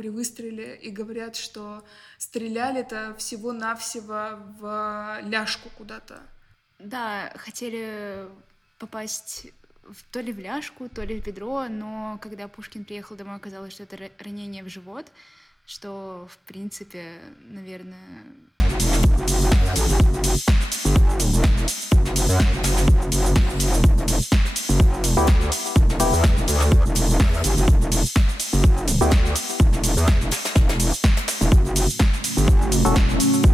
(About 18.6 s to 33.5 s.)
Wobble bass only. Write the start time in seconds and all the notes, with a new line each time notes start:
18.69 F#1
18.80 E1
19.17 F#1
19.52 F#2
19.76 A1
19.89 G1
20.00 F#1
20.85 G1
21.33 E1
21.92 F#1
22.29 F#2
22.53 F#1
22.64 F#1
23.12 F#1
23.36 F#1
23.84 E1
24.69 F#1
25.17 D2
25.76 E1
26.13 E2
26.37 E1
26.48 D2
26.85 E1
27.20 E2
27.44 G1
27.57 F#1
27.68 E1
28.53 F#1
29.01 D2
29.60 E1
29.97 E2
30.21 E1
30.56 E1
31.41 E1
31.52 F#1
32.37 G1
32.85 E1
33.44 F#1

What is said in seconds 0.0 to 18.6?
при выстреле, и говорят, что стреляли это всего-навсего в ляжку куда-то. Да, хотели попасть в, то ли в ляжку, то ли в бедро, но когда Пушкин приехал домой, оказалось, что это ранение в живот, что, в принципе, наверное,